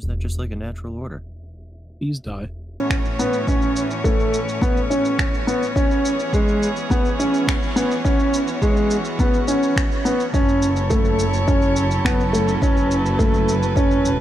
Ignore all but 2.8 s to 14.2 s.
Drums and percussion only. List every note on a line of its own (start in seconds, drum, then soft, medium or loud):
2.90 finger snap medium
2.90 kick medium
2.90 shaker soft
3.05 shaker soft
3.19 shaker medium
3.33 shaker soft
3.47 kick medium
3.47 shaker soft
3.62 shaker soft
3.76 shaker medium
3.91 shaker soft
4.04 kick loud
4.04 shaker soft
4.20 shaker soft
4.34 shaker medium
4.49 shaker soft
4.62 kick loud
4.62 shaker soft
4.77 shaker soft
4.91 shaker medium
5.05 shaker soft
5.19 finger snap medium
5.19 kick medium
5.19 shaker soft
5.34 shaker soft
5.48 shaker medium
5.63 shaker soft
5.76 kick loud
5.76 shaker soft
5.91 shaker soft
6.05 shaker medium
6.20 shaker soft
6.33 kick medium
6.33 shaker soft
6.48 shaker soft
6.63 shaker medium
6.76 shaker soft
6.90 kick medium
6.90 shaker soft
7.05 shaker soft
7.20 shaker medium
7.34 shaker soft
7.48 finger snap medium
7.48 kick medium
7.48 shaker soft
7.63 shaker soft
7.77 shaker medium
7.91 shaker soft
8.05 kick loud
8.05 shaker soft
8.20 shaker soft
8.34 shaker medium
8.48 shaker soft
8.62 kick loud
8.62 shaker soft
8.76 shaker soft
8.90 shaker medium
9.05 shaker soft
9.19 kick loud
9.19 shaker soft
9.34 shaker soft
9.48 shaker medium
9.63 shaker soft
9.76 finger snap medium
9.76 kick medium
9.76 shaker soft
9.92 shaker soft
10.05 shaker medium
10.20 shaker soft
10.34 kick loud
10.34 shaker soft
10.49 shaker soft
10.62 shaker medium
10.76 shaker soft
10.90 kick loud
10.90 shaker soft
11.05 shaker soft
11.19 shaker medium
11.34 shaker soft
11.48 kick loud
11.48 shaker soft
11.62 shaker soft
11.76 shaker medium
11.91 shaker soft
12.05 finger snap medium
12.05 kick loud
12.05 shaker soft
12.20 shaker soft
12.34 shaker medium
12.48 shaker soft
12.62 kick loud
12.62 shaker soft
12.77 shaker soft
12.91 shaker medium
13.06 shaker soft
13.19 kick loud
13.19 shaker soft
13.34 shaker soft
13.48 shaker medium
13.63 shaker soft
13.76 kick loud
13.76 shaker soft
13.91 shaker soft
14.05 shaker medium